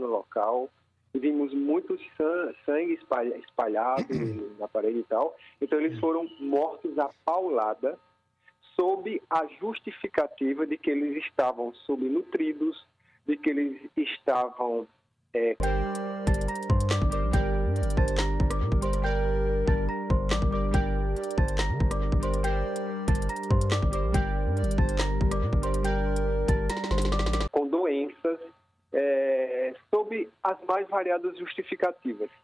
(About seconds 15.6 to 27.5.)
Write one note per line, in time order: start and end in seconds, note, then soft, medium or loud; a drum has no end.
15.60 15.82 G1 loud
15.60 15.62 G3 loud
15.60 17.30 G3 medium
15.60 16.04 G3 loud
15.60 24.10 D4 medium
15.60 15.64 G4 medium
15.60 16.04 G4 medium
15.60 15.65 A#4 medium
15.60 24.10 A#4 loud
15.60 17.36 D5 loud
15.60 16.44 D5 loud
15.60 16.23 G5 loud
15.60 16.24 G6 medium
15.60 closed hi-hat medium
15.65 16.05 A#4 medium
15.65 16.06 C5 loud
15.95 closed hi-hat medium
16.25 16.47 G1 loud
16.25 16.81 G3 medium
16.25 16.81 G4 medium
16.25 16.82 A#4 medium
16.25 16.46 A5 medium
16.25 16.46 A6 medium
16.25 kick loud
16.25 closed hi-hat medium
16.29 16.83 C5 medium
16.34 closed hi-hat medium
16.41 closed hi-hat medium
16.48 16.67 A#5 medium
16.48 16.68 A#6 medium
16.48 closed hi-hat medium
16.55 closed hi-hat medium
16.63 closed hi-hat soft
16.70 17.00 G2 loud
16.70 16.89 C5 medium
16.70 16.88 C6 medium
16.70 kick loud
16.80 closed hi-hat medium
16.91 17.10 D5 medium
16.91 17.10 D6 medium
16.91 snare loud
16.91 clap medium
17.02 17.24 G1 loud
17.02 kick medium
17.10 17.25 G3 medium
17.10 17.25 G4 medium
17.10 17.26 A#4 medium
17.10 17.31 D5 medium
17.10 17.31 D6 medium
17.10 closed hi-hat medium
17.14 17.27 C5 medium
17.23 17.33 A#1 loud
17.32 17.67 G1 loud
17.32 17.87 G3 medium
17.32 27.48 G3 medium
17.32 17.88 G4 medium
17.32 17.89 A#4 medium
17.32 17.93 G5 loud
17.32 17.94 G6 medium
17.32 kick loud
17.32 closed hi-hat medium
17.36 17.89 D5 loud
17.65 17.83 G2 loud
17.76 17.96 D5 medium
17.76 closed hi-hat soft
17.81 17.96 G1 loud
17.81 closed hi-hat medium
17.90 closed hi-hat medium
17.97 18.38 G1 loud
17.97 18.17 C5 medium
17.97 18.16 A5 medium
17.97 18.17 A6 medium
17.97 kick loud
18.08 closed hi-hat medium
18.18 18.49 A#5 medium
18.18 18.49 A#6 medium
18.18 snare loud
18.18 clap medium
18.40 18.63 G1 loud
18.40 kick loud
18.50 18.81 D5 medium
18.50 18.80 D6 medium
18.50 cross-stick loud
18.50 closed hi-hat medium
18.61 18.71 A#2 loud
18.72 19.64 G1 loud
18.72 kick medium
18.81 18.95 G3 medium
18.81 18.96 G4 medium
18.81 18.97 A#4 medium
18.81 19.02 C5 medium
18.81 19.01 C6 medium
18.81 closed hi-hat medium
18.85 18.98 D5 medium
18.93 closed hi-hat medium
19.02 19.44 G3 loud
19.02 19.44 G4 medium
19.02 19.85 A#4 loud
19.02 19.45 A#4 loud
19.02 19.64 G5 loud
19.02 19.64 G6 medium
19.06 19.46 D5 loud
19.65 19.88 G1 loud
19.65 20.21 G3 medium
19.65 20.22 G4 medium
19.65 20.22 A#4 medium
19.65 19.86 A5 medium
19.65 19.87 A6 medium
19.65 kick loud
19.70 20.23 D5 medium
19.89 20.08 A#5 medium
19.89 20.08 A#6 medium
20.10 20.33 G1 loud
20.10 20.29 C5 medium
20.10 20.29 C6 medium
20.10 kick loud
20.31 20.41 A1 loud
20.31 20.51 D5 medium
20.31 20.50 D6 medium
20.31 snare loud
20.31 clap loud
20.42 20.73 G1 loud
20.42 kick medium
20.51 20.65 G3 medium
20.51 20.66 G4 medium
20.51 20.67 A#4 medium
20.51 20.72 D5 medium
20.51 20.71 D6 medium
20.55 20.68 D5 medium
20.71 21.15 G1 loud
20.71 21.27 G3 medium
20.71 21.28 G4 medium
20.71 21.29 A#4 medium
20.71 21.34 G5 loud
20.71 21.34 G6 medium
20.71 kick loud
20.71 closed hi-hat medium
20.76 21.29 D5 loud
21.16 21.37 D5 medium
21.16 closed hi-hat soft
21.24 closed hi-hat medium
21.31 closed hi-hat medium
21.38 21.71 G1 loud
21.38 21.58 C5 medium
21.38 21.57 A5 medium
21.38 21.57 A6 medium
21.38 kick loud
21.48 closed hi-hat medium
21.59 21.89 A#5 medium
21.59 21.89 A#6 medium
21.59 snare loud
21.59 clap medium
21.70 21.80 D3 loud
21.80 22.11 G1 loud
21.80 kick loud
21.91 22.21 D5 medium
21.91 22.21 D6 medium
21.91 cross-stick loud
21.91 closed hi-hat medium
22.12 22.63 G1 loud
22.12 kick medium
22.20 22.35 G3 medium
22.20 22.36 G4 medium
22.20 22.37 A#4 medium
22.20 22.42 C5 medium
22.20 22.42 C6 medium
22.20 closed hi-hat medium
22.25 22.37 D5 medium
22.34 closed hi-hat medium
22.43 22.85 G3 loud
22.43 22.85 G4 medium
22.43 22.86 A#4 medium
22.43 23.25 D5 loud
22.43 23.04 G5 loud
22.43 23.04 G6 medium
22.43 closed hi-hat medium
22.47 22.87 C5 loud
22.76 closed hi-hat medium
23.06 23.28 G1 loud
23.06 23.62 G3 medium
23.06 23.62 G4 medium
23.06 23.63 A#4 medium
23.06 23.27 A5 medium
23.06 23.27 A6 medium
23.06 kick loud
23.06 closed hi-hat medium
23.10 23.64 C5 medium
23.15 closed hi-hat medium
23.22 closed hi-hat medium
23.29 23.48 A#5 medium
23.29 23.48 A#6 medium
23.29 closed hi-hat medium
23.36 closed hi-hat medium
23.43 closed hi-hat soft
23.50 23.81 G2 loud
23.50 23.70 C5 medium
23.50 23.69 C6 medium
23.50 kick loud
23.61 closed hi-hat medium
23.71 23.91 D5 medium
23.71 23.91 D6 medium
23.71 snare loud
23.71 clap loud
23.82 24.05 G1 loud
23.82 kick medium
23.90 24.05 G3 medium
23.90 24.06 G4 medium
23.90 24.07 A#4 medium
23.90 24.12 D5 medium
23.90 24.12 D6 medium
23.90 closed hi-hat medium
23.95 24.08 C5 medium
24.04 24.14 A#1 loud
24.12 24.48 G1 loud
24.12 24.68 G3 medium
24.12 27.48 D4 medium
24.12 24.69 G4 medium
24.12 27.48 A#4 loud
24.12 24.69 A#4 medium
24.12 24.74 G5 loud
24.12 24.75 G6 medium
24.12 kick loud
24.12 closed hi-hat medium
24.17 24.70 D5 loud
24.46 24.64 G2 loud
24.57 24.77 D5 medium
24.57 closed hi-hat soft
24.62 24.77 G1 loud
24.62 closed hi-hat medium
24.71 closed hi-hat medium
24.78 25.19 G1 loud
24.78 24.98 C5 medium
24.78 24.97 A5 medium
24.78 24.97 A6 medium
24.78 kick loud
24.89 closed hi-hat medium
24.99 25.29 A#5 medium
24.99 25.30 A#6 medium
24.99 snare loud
24.99 clap loud
25.21 25.43 G1 loud
25.21 kick loud
25.31 25.62 D5 medium
25.31 25.61 D6 medium
25.31 cross-stick loud
25.31 closed hi-hat medium
25.42 25.52 A#2 loud
25.53 26.45 G1 loud
25.53 kick medium
25.62 25.76 G3 medium
25.62 25.77 G4 medium
25.62 25.78 A#4 medium
25.62 25.83 C5 medium
25.62 25.82 C6 medium
25.62 closed hi-hat medium
25.66 25.78 D5 medium
25.74 closed hi-hat medium
25.83 26.25 G3 medium
25.83 26.25 G4 medium
25.83 26.66 A#4 loud
25.83 26.26 A#4 medium
25.83 26.45 G5 loud
25.83 26.45 G6 medium
25.83 closed hi-hat medium
25.87 26.27 D5 loud
26.16 closed hi-hat medium
26.46 26.69 G1 loud
26.46 27.02 G3 medium
26.46 27.03 G4 medium
26.46 27.03 A#4 medium
26.46 26.67 A5 medium
26.46 26.68 A6 medium
26.46 kick loud
26.46 closed hi-hat medium
26.51 27.04 D5 medium
26.69 26.88 A#5 medium
26.69 26.89 A#6 medium
26.69 snare medium
26.69 closed hi-hat medium
26.77 snare medium
26.84 snare medium
26.91 27.24 G1 loud
26.91 27.10 C5 medium
26.91 27.10 C6 medium
26.91 snare medium
26.98 snare medium
26.98 closed hi-hat medium
27.05 snare medium
27.12 27.31 D5 medium
27.12 27.31 D6 medium
27.12 snare medium
27.19 27.40 A1 loud
27.19 snare medium
27.26 snare loud
27.32 27.46 G3 medium
27.32 27.47 G4 medium
27.32 27.48 A#4 medium
27.32 27.48 D5 medium
27.32 27.48 D6 medium
27.32 snare medium
27.32 closed hi-hat medium
27.36 27.48 G1 loud
27.36 27.48 D5 medium
27.41 snare loud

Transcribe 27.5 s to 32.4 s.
com doenças, é, sob as mais variadas justificativas.